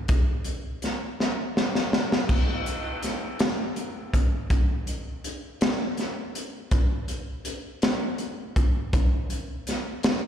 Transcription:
0.08 kick, closed hi-hat
0.45 closed hi-hat
0.82 snare, closed hi-hat
1.20 snare
1.57 snare
1.75 snare
1.93 snare
2.12 snare
2.29 kick, crash
2.66 closed hi-hat
3.02 snare, closed hi-hat
3.39 snare, closed hi-hat
3.76 closed hi-hat
4.14 kick, closed hi-hat
4.50 kick, closed hi-hat
4.87 closed hi-hat
5.24 closed hi-hat
5.61 snare, closed hi-hat
5.97 snare, closed hi-hat
6.35 closed hi-hat
6.71 kick, closed hi-hat
7.08 closed hi-hat
7.45 closed hi-hat
7.82 snare, closed hi-hat
8.18 closed hi-hat
8.56 kick, closed hi-hat
8.93 kick, closed hi-hat
9.30 closed hi-hat
9.67 snare, closed hi-hat
10.03 snare, closed hi-hat

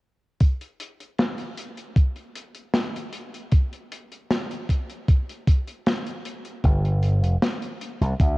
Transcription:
0.40 kick, closed hi-hat
0.61 closed hi-hat
0.80 closed hi-hat
1.00 closed hi-hat
1.19 snare, closed hi-hat
1.38 closed hi-hat
1.58 closed hi-hat
1.78 closed hi-hat
1.96 kick, closed hi-hat
2.16 closed hi-hat
2.36 closed hi-hat
2.55 closed hi-hat
2.74 snare, closed hi-hat
2.96 closed hi-hat
3.13 closed hi-hat
3.34 closed hi-hat
3.52 kick, closed hi-hat
3.73 closed hi-hat
3.92 closed hi-hat
4.12 closed hi-hat
4.31 snare, closed hi-hat
4.51 closed hi-hat
4.69 kick, closed hi-hat
4.90 closed hi-hat
5.08 kick, closed hi-hat
5.29 closed hi-hat
5.47 kick, closed hi-hat
5.67 closed hi-hat
5.86 snare, closed hi-hat
6.06 closed hi-hat
6.25 closed hi-hat
6.45 closed hi-hat
6.64 G1, kick, closed hi-hat
6.85 closed hi-hat
7.03 closed hi-hat
7.23 F1, closed hi-hat
7.42 snare, closed hi-hat
7.62 closed hi-hat
7.81 closed hi-hat
8.01 C2, closed hi-hat
8.20 D2, kick, closed hi-hat

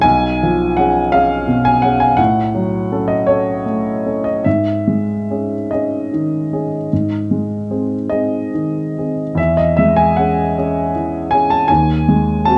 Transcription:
0.01 B1 G#5
0.43 F3
0.77 C#4 G#4 F#5
1.12 C#4 G#4 F5
1.48 B2
1.65 G#5
1.82 C#4 G#4 F#5
2.00 G#5
2.17 A2 F#5
2.55 F#3
2.92 C#4 A4
3.08 D#5
3.27 C#4 A4 C#5
3.66 A3
4.06 C#4 A4
4.24 D#5
4.44 G#2 E5
4.87 G#3
5.31 C#4 G#4
5.71 C#4 G#4 D#5
6.13 D#3
6.53 C#4 G#4
6.93 G#2
7.31 G#3
7.71 C4 G#4
8.09 C4 G#4 D#5
8.54 D#3
8.98 C4 G#4
9.35 E2 E5
9.57 D#5
9.77 G#3 E5
9.96 G#5
10.17 C#4 G#4 F#5
10.58 C#4 G#4
10.96 E3
11.31 C#4 G#4 G#5
11.50 A5
11.68 D#2 G#5
12.09 G#3
12.45 C4 F#4 A5

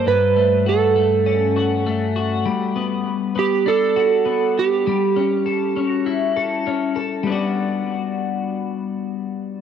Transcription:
Already playing: A#3 D4 A4
0.06 G2 B4
0.36 A3
0.66 F#4 A4
0.96 A3
1.26 C#4
1.56 F#4
1.86 A3
2.16 F#4
2.46 G3
2.76 B3
3.36 B3 G4
3.66 D4 A4
3.96 F#4
4.26 B3
4.59 G4
4.87 G3
5.16 C#4
5.46 A4
5.76 C#4
5.88 F#4
6.06 E4
6.36 A4
6.67 C#4
6.96 A4
7.23 G3 B3
7.30 D4 F#4

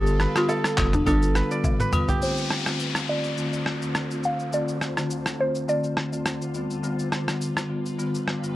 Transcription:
Already playing: G1 D4 G4 A4 B4 D5 F5
0.06 shaker
0.20 B4, cross-stick, shaker
0.35 D3 G3 B3 F4, cross-stick, high agogo, shaker
0.49 A4, low woodblock, shaker
0.64 cross-stick, shaker
0.77 F1 D3 G3 B3 F4, kick, clap, high agogo, shaker
0.93 D4, mid tom, shaker
1.06 G1 D3 G3 B3 D4 F4 A4, kick, high agogo, shaker
1.22 shaker
1.35 B4, cross-stick, shaker
1.51 D3 G3 B3 F4 D5, shaker
1.64 kick, high tom, low woodblock, shaker
1.80 B4, mid tom, shaker
1.92 D3 G3 B3 F4, mid tom, high agogo, shaker
2.08 G4, floor tom, shaker
2.21 D2 D3 A3 C4 F4 C5, downlifter, shaker
2.37 shaker
2.50 cross-stick, shaker
2.66 D3 A3 C4 F4, cross-stick, shaker
2.79 shaker
2.95 cross-stick, shaker
3.08 D3 A3 C4 F4 D5
3.24 shaker
3.37 D3 A3 C4 F4, shaker
3.53 shaker
3.66 cross-stick
3.81 D3 A3 C4 F4, shaker
3.95 cross-stick, shaker
4.10 D3 A3 C4 F4, shaker
4.23 F5, shaker
4.39 shaker
4.52 D3 A3 C4 F4 D5, shaker
4.68 shaker
4.81 cross-stick, shaker
4.97 D3 A3 C4 F4, cross-stick, shaker
5.10 shaker
5.26 cross-stick, shaker
5.39 D3 A3 C4 F4 C5
5.55 shaker
5.68 D3 A3 C4 F4 D5, shaker
5.84 shaker
5.97 cross-stick
6.12 D3 A3 C4 F4, shaker
6.26 cross-stick, shaker
6.42 shaker
6.54 G2 D3 G3 B3 F4 B4, shaker
6.70 shaker
6.83 D3 G3 B3 F4, shaker
6.99 shaker
7.12 cross-stick, shaker
7.28 D3 G3 B3 F4, cross-stick, shaker
7.41 shaker
7.57 cross-stick, shaker
7.70 D3 G3 B3 F4
7.86 shaker
7.98 D3 G3 B3 F4, shaker
8.14 shaker
8.28 cross-stick
8.43 D3 G3 B3 F4, shaker

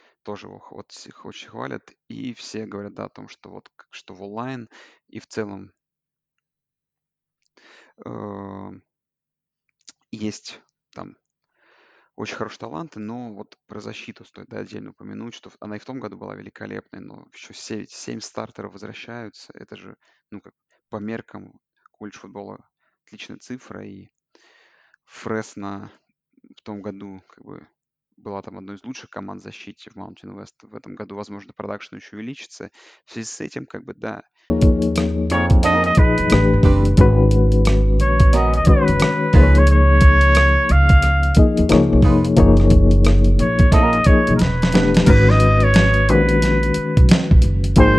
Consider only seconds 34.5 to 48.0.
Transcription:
Already playing: D#2 F3 A#3 D#4 G#4 C#5
34.61 kick, closed hi-hat
34.82 closed hi-hat
34.96 cross-stick, closed hi-hat
35.30 F2 C#5, closed hi-hat
35.50 kick, closed hi-hat
35.63 F3 C#4 D#4 A#4 D#5, cross-stick, closed hi-hat
35.74 F#3
35.84 D#5, closed hi-hat
35.95 A#2 F3 D#4 B4, muted upright bass stroke, kick, closed hi-hat
35.99 G#4 D#5
36.18 F#2, closed hi-hat
36.30 A1 E3 A3 D4 G4, cross-stick, closed hi-hat
36.34 B4
36.54 G1
36.63 F#1 C4 D4 G4 B4, kick, open hi-hat
36.85 closed hi-hat
36.97 G#1 D#3 G#3 C#4 F#4 B4, kick, closed hi-hat
37.31 closed hi-hat
37.52 closed hi-hat
37.65 cross-stick, closed hi-hat
38.00 A#1 C#5, closed hi-hat
38.20 kick, closed hi-hat
38.33 B3 C#4 F#4 A#4 D#5, cross-stick, closed hi-hat
38.54 D#5, closed hi-hat
38.65 D#3 G#3 C#4 F#4 B4, kick, closed hi-hat
38.70 B4
38.76 C#5
38.88 F#1, closed hi-hat
39.00 cross-stick, closed hi-hat
39.33 C#2 F3 G#3 A#3 C#4 D#4 F4 G#4 B4 C5, kick, open hi-hat
39.37 B4
39.43 C#5
39.55 C#5, closed hi-hat
39.67 closed hi-hat
39.71 C#5
40.01 kick, closed hi-hat
40.21 closed hi-hat
40.35 cross-stick, closed hi-hat
40.69 C#2 F5, closed hi-hat
40.89 kick, closed hi-hat
41.02 cross-stick, closed hi-hat
41.23 closed hi-hat
41.35 F3 A#3 D#4 G#4, kick, closed hi-hat
41.39 D#5
41.57 D#2, closed hi-hat
41.69 C#2 F3 A#3 D#4 G#4 C#5, cross-stick, closed hi-hat
41.93 B1
42.02 F1 G#3 D#4 F4 B4, kick, open hi-hat
42.25 closed hi-hat
42.37 F#1 F3 A#3 D#4 G#4 C#5, kick, closed hi-hat
42.57 cross-stick, closed hi-hat
42.70 kick, closed hi-hat
42.91 closed hi-hat
43.05 cross-stick, closed hi-hat
43.24 closed hi-hat
43.39 A#1 C#5, closed hi-hat
43.59 kick, closed hi-hat
43.72 A#3 C#4 F4 A#4 D#5, kick, cross-stick, closed hi-hat
43.93 closed hi-hat
44.04 F3 A#3 D#4 G#4 C#5, muted upright bass stroke, kick, closed hi-hat
44.09 D#5
44.27 B1, closed hi-hat
44.36 A#4, closed hi-hat
44.41 E1 B4, snare
44.62 snare, closed hi-hat
44.72 E3 A3 B3 D4 G4 B4, snare, closed hi-hat
44.94 snare, closed hi-hat
45.06 G#1 D#3 G#3 C#4 F#4 A#4 B4, kick, closed hi-hat, crash
45.30 D#5, snare
45.40 closed hi-hat
45.60 C#5, closed hi-hat
45.74 snare, closed hi-hat
45.94 closed hi-hat
46.09 A#1 D#3 G#3 C#4 F#4 B4, closed hi-hat
46.29 closed hi-hat
46.42 snare, closed hi-hat
46.63 closed hi-hat
46.74 muted upright bass stroke, closed hi-hat
46.97 B1, kick, closed hi-hat
47.09 snare, closed hi-hat
47.31 A#1, kick
47.42 F#1, closed hi-hat
47.64 closed hi-hat
47.76 G#1 F3 A#3 D#4 G#4 C5, kick, closed hi-hat

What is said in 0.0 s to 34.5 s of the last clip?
тоже его вот их очень хвалят, и все говорят, да, о том, что вот, что в онлайн и в целом э, есть там очень хорошие таланты, но вот про защиту стоит да, отдельно упомянуть, что она и в том году была великолепной, но еще 7, 7 стартеров возвращаются. Это же, ну, как по меркам колледж футбола отличная цифра. И Фресно в том году как бы была там одной из лучших команд защиты в Mountain West. В этом году, возможно, продакшн еще увеличится. В связи с этим, как бы, да,